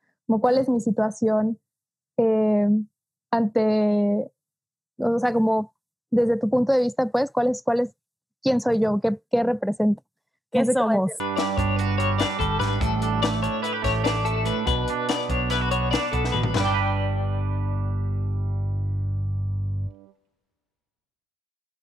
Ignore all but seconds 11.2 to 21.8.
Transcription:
11.20 12.58 G2 medium
11.20 11.38 G3 medium
11.20 11.59 D4 soft
11.20 11.36 B4 medium
11.36 11.98 G3 medium
11.36 11.57 D5 medium
11.36 snare medium
11.36 closed hi-hat medium
11.57 12.21 G1 medium
11.57 12.20 D4 medium
11.57 11.76 C#5 medium
11.57 kick medium
11.57 closed hi-hat medium
11.76 12.80 F#4 soft
11.76 11.98 B4 medium
11.76 closed hi-hat medium
11.98 12.39 G3 medium
11.98 12.18 C#5 medium
11.98 closed hi-hat medium
12.19 13.02 D4 medium
12.19 12.38 D5 medium
12.19 snare medium
12.19 closed hi-hat medium
12.39 12.56 G1 medium
12.39 13.22 G3 medium
12.39 12.59 A4 medium
12.39 kick medium
12.39 closed hi-hat soft
12.59 12.77 G#1 medium
12.59 12.80 G2 medium
12.59 12.80 B4 medium
12.59 snare soft
12.59 closed hi-hat soft
12.80 13.45 A1 medium
12.80 14.44 A2 medium
12.80 13.22 A4 medium
12.80 kick medium
12.80 closed hi-hat medium
13.02 13.42 D4 medium
13.02 closed hi-hat soft
13.23 13.81 A3 medium
13.23 13.42 D5 medium
13.23 snare medium
13.23 closed hi-hat medium
13.43 14.03 D4 medium
13.43 13.62 C#5 medium
13.43 closed hi-hat medium
13.62 13.73 E4 soft
13.62 13.84 B4 medium
13.62 closed hi-hat medium
13.73 14.67 G4 soft
13.82 14.48 A1 medium
13.82 14.23 A3 medium
13.82 14.04 C#5 medium
13.82 kick medium
13.82 snare soft
13.82 closed hi-hat medium
14.04 14.89 D4 medium
14.04 14.26 D5 medium
14.04 snare medium
14.04 closed hi-hat medium
14.24 14.65 A3 medium
14.24 14.47 A4 medium
14.24 closed hi-hat soft
14.45 14.65 A2 medium
14.45 14.66 B4 medium
14.45 closed hi-hat medium
14.66 14.83 B1 medium
14.66 16.33 B2 medium
14.66 15.09 B4 medium
14.66 kick medium
14.66 closed hi-hat medium
14.88 15.30 D4 soft
14.88 closed hi-hat medium
15.09 15.70 B3 soft
15.09 15.30 D5 medium
15.09 snare medium
15.09 closed hi-hat medium
15.29 15.94 B1 medium
15.29 15.92 D4 medium
15.29 15.51 C#5 medium
15.29 kick medium
15.29 closed hi-hat soft
15.50 15.61 E4 soft
15.50 15.71 B4 medium
15.50 snare soft
15.50 closed hi-hat medium
15.61 16.55 F#4 soft
15.71 16.12 B3 medium
15.71 15.91 C#5 medium
15.71 closed hi-hat medium
15.91 16.53 D4 medium
15.91 16.13 D5 medium
15.91 snare medium
15.91 closed hi-hat medium
16.12 16.29 B1 medium
16.12 16.53 B3 soft
16.12 16.34 A4 medium
16.12 kick medium
16.12 closed hi-hat medium
16.24 snare soft
16.32 16.51 A1 medium
16.32 16.53 B2 medium
16.32 16.54 B4 medium
16.32 mid tom medium
16.43 floor tom medium
16.54 19.85 G1 medium
16.54 20.04 G2 medium
16.54 16.64 B4 medium
16.54 snare medium
16.54 floor tom medium
16.54 crash medium
16.59 20.09 G3 medium
16.59 19.90 D5 medium
16.64 20.14 D4 medium
16.64 19.94 G5 medium
16.74 20.24 B4 medium

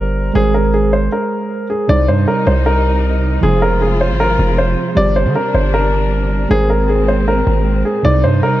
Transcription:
0.00 0.31 G1 loud
0.00 0.31 G3 medium
0.00 0.32 G4 medium
0.00 0.31 A#4 medium
0.00 0.33 C5 medium
0.00 0.33 D5 medium
0.33 1.09 G#1 loud
0.33 1.85 G#3 medium
0.33 1.86 G#4 medium
0.33 0.53 G#4 loud
0.33 1.86 A#4 medium
0.33 1.87 C5 medium
0.54 0.72 A#4 medium
0.74 0.91 G#4 medium
0.93 1.11 C5 medium
1.12 1.67 A#4 medium
1.70 1.88 G#4 medium
1.87 2.10 C2 loud
1.87 3.39 C3 medium
1.87 6.47 C3 medium
1.87 3.40 G3 medium
1.87 3.41 G3 medium
1.87 3.41 D#4 medium
1.87 3.40 D#4 medium
1.87 3.41 C5 medium
1.87 2.07 D5 loud
2.08 2.27 G2 loud
2.08 2.26 C5 medium
2.28 2.45 A#4 medium
2.47 3.39 C2 loud
2.47 2.65 C5 medium
2.66 3.39 A#4 medium
3.41 4.12 F1 loud
3.41 4.93 F3 medium
3.41 4.95 G#3 medium
3.41 4.93 F4 medium
3.41 4.95 F4 medium
3.41 3.61 G#4 loud
3.41 4.94 G#4 medium
3.45 4.95 C5 medium
3.62 3.80 A#4 medium
3.81 3.99 G#4 medium
4.01 4.18 C5 medium
4.10 4.38 G#1 loud
4.20 4.56 A#4 medium
4.39 4.76 F1 loud
4.58 4.95 C5 medium
4.95 5.27 G1 loud
4.95 6.47 G3 medium
4.95 6.49 G3 medium
4.95 6.49 D4 medium
4.95 6.47 G4 medium
4.95 6.48 C5 medium
4.95 5.15 D5 loud
4.99 6.49 D5 medium
5.16 5.34 C5 medium
5.26 5.35 D3 loud
5.36 5.53 A#4 medium
5.54 6.47 G1 loud
5.54 5.72 C5 medium
5.74 6.47 A#4 medium
6.49 7.43 G#1 loud
6.49 8.03 A#2 medium
6.49 8.00 G#3 medium
6.49 8.03 G#3 medium
6.49 8.03 C4 medium
6.49 8.01 G#4 medium
6.49 6.68 G#4 loud
6.49 8.02 A#4 medium
6.53 8.02 C5 medium
6.70 6.88 A#4 medium
6.89 7.07 G#4 medium
7.08 7.26 C5 medium
7.28 7.82 A#4 medium
7.47 7.84 G#1 loud
7.85 8.03 G#4 medium
8.03 8.25 C2 loud
8.03 8.60 C3 medium
8.03 8.60 G3 medium
8.03 8.60 D#4 medium
8.03 8.22 D5 loud
8.07 8.60 C5 medium
8.24 8.42 G2 loud
8.24 8.41 C5 medium
8.43 8.60 A#4 medium

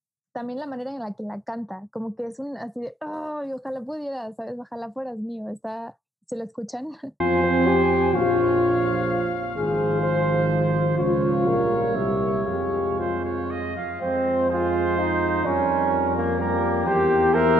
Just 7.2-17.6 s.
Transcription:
7.20 8.16 F2 medium
7.20 9.24 F3 medium
7.20 7.42 F4 medium
7.20 8.14 C5 medium
7.20 8.16 G#5 medium
7.44 7.69 C4 medium
7.67 8.16 G4 loud
8.15 9.28 A#1 medium
8.15 9.28 F4 medium
8.15 9.26 C#5 medium
8.15 10.71 F5 medium
9.55 10.94 G#1 medium
9.55 11.48 F3 medium
9.55 10.00 G#4 medium
9.55 10.95 C5 medium
10.03 10.50 C5 medium
10.98 11.48 C#2 soft
10.98 11.49 F4 medium
10.98 12.95 C#5 medium
10.98 11.97 F5 medium
11.46 11.97 A#1 soft
11.46 11.98 G3 soft
11.46 11.96 A#4 medium
11.95 12.46 C2 soft
11.95 12.47 A#3 soft
11.95 12.46 G4 medium
11.95 12.48 E5 soft
12.47 13.73 F2 soft
12.47 13.73 G#3 soft
12.47 13.01 G4 medium
12.47 13.76 F5 soft
12.99 13.50 F4 soft
12.99 13.23 C5 soft
13.25 13.52 C#5 soft
13.51 13.76 D#5 medium
13.77 14.01 F5 soft
14.01 15.41 F2 soft
14.01 14.47 G#3 medium
14.01 14.47 C4 medium
14.01 14.52 C5 medium
14.01 14.47 C5 soft
14.50 15.44 G#3 medium
14.50 15.00 F4 medium
14.50 14.97 G#4 medium
14.50 15.47 C5 medium
14.97 15.47 D#4 medium
14.97 15.44 C5 medium
15.45 16.84 F2 medium
15.45 16.38 G3 medium
15.45 16.15 C#4 medium
15.45 16.40 A#4 soft
15.45 15.91 C#5 medium
15.92 16.38 A#4 medium
16.16 16.39 A#3 medium
16.39 16.89 G3 medium
16.39 16.86 A#3 medium
16.39 17.32 G4 medium
16.39 16.88 A#4 medium
16.87 17.59 E2 medium
16.87 17.34 A#3 medium
16.87 17.36 G4 medium
16.87 17.33 C5 medium
17.34 17.59 A#3 medium
17.34 17.59 A#4 medium
17.34 17.59 C5 medium
17.34 17.59 E5 medium

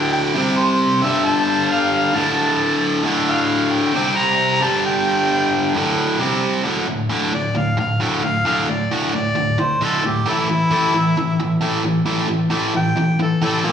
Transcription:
0.00 0.34 D2 medium
0.00 0.35 A2 medium
0.00 0.36 D3 loud
0.12 0.60 G5 loud
0.34 1.01 C3 medium
0.34 1.02 G3 loud
0.34 1.03 C4 medium
0.59 1.05 C5 medium
1.01 2.13 G2 medium
1.01 2.15 D3 loud
1.01 2.15 G3 loud
1.01 1.27 E5 loud
1.26 1.73 A5 loud
1.71 2.18 F5 loud
2.13 3.02 D2 loud
2.13 3.04 A2 medium
2.13 2.84 A5 loud
2.17 3.05 D3 medium
3.04 3.92 D2 medium
3.04 3.94 A2 medium
3.04 3.95 D3 loud
3.29 3.75 F5 medium
3.73 4.18 G5 loud
3.93 4.60 C3 medium
3.93 4.61 G3 medium
3.93 4.62 C4 loud
4.17 4.65 A#5 loud
4.60 5.73 G2 medium
4.60 5.74 D3 medium
4.60 5.75 G3 loud
4.60 4.85 A5 loud
4.86 6.17 G5 loud
5.74 6.19 D2 medium
5.74 6.19 A2 loud
5.74 6.20 D3 loud
6.19 6.63 C3 medium
6.19 6.64 G3 medium
6.19 6.65 C4 loud
6.64 6.86 D2 medium
6.64 6.86 A2 medium
6.64 6.87 D3 medium
6.88 7.08 D2 medium
6.88 7.08 A2 medium
7.09 7.31 D2 medium
7.09 7.31 A2 medium
7.09 7.32 D3 loud
7.32 7.53 D2 medium
7.32 7.53 A2 medium
7.32 7.59 D5 loud
7.56 7.76 D2 medium
7.56 7.76 A2 medium
7.56 7.79 F5 medium
7.78 7.99 D2 medium
7.78 7.99 A2 medium
7.78 8.01 F5 medium
8.00 8.22 D2 medium
8.00 8.22 A2 medium
8.00 8.23 D3 loud
8.00 8.26 G5 medium
8.23 8.43 D2 medium
8.23 8.44 A2 medium
8.23 8.46 F5 loud
8.45 8.67 D2 medium
8.45 8.67 A2 medium
8.45 8.67 D3 medium
8.45 8.71 F5 medium
8.68 8.89 D2 medium
8.68 8.89 A2 medium
8.68 8.91 D5 medium
8.91 9.12 D2 medium
8.91 9.13 A2 loud
8.91 9.13 D3 medium
9.13 9.34 D2 medium
9.13 9.34 A2 medium
9.13 9.63 D5 loud
9.35 9.56 D2 medium
9.35 9.56 A2 medium
9.59 9.79 D2 medium
9.59 9.79 A2 medium
9.59 9.82 C5 medium
9.81 10.03 D2 medium
9.81 10.03 A2 medium
9.81 10.03 D3 loud
9.81 10.08 A4 loud
10.04 10.24 D2 medium
10.04 10.24 A2 medium
10.04 10.27 G4 loud
10.26 10.47 A2 medium
10.26 10.48 E3 medium
10.26 10.48 A3 medium
10.26 11.59 E4 loud
10.49 10.69 A2 medium
10.49 10.69 E3 medium
10.71 10.92 A2 medium
10.71 10.93 E3 loud
10.71 10.93 A3 loud
10.94 11.15 A2 medium
10.94 11.15 E3 medium
11.17 11.37 A2 medium
11.17 11.37 E3 medium
11.40 11.60 A2 medium
11.40 11.60 E3 medium
11.61 11.82 A2 medium
11.61 11.83 E3 medium
11.61 11.83 A3 medium
11.84 12.04 A2 medium
11.84 12.04 E3 medium
12.05 12.27 A2 medium
12.05 12.27 E3 medium
12.05 12.28 A3 medium
12.28 12.49 A2 medium
12.28 12.49 E3 medium
12.50 12.72 A2 medium
12.50 12.72 E3 loud
12.50 12.73 A3 loud
12.74 12.94 A2 medium
12.74 12.95 E3 medium
12.74 13.19 G5 loud
12.96 13.16 A2 medium
12.96 13.17 E3 medium
13.19 13.39 A2 medium
13.19 13.40 E3 medium
13.19 13.43 A4 medium
13.42 13.63 A2 medium
13.42 13.63 E3 medium
13.42 13.63 A3 loud
13.42 13.65 A4 medium
13.64 13.72 A#2 medium
13.64 13.72 F3 medium
13.64 13.72 A#3 medium
13.64 13.72 G4 medium

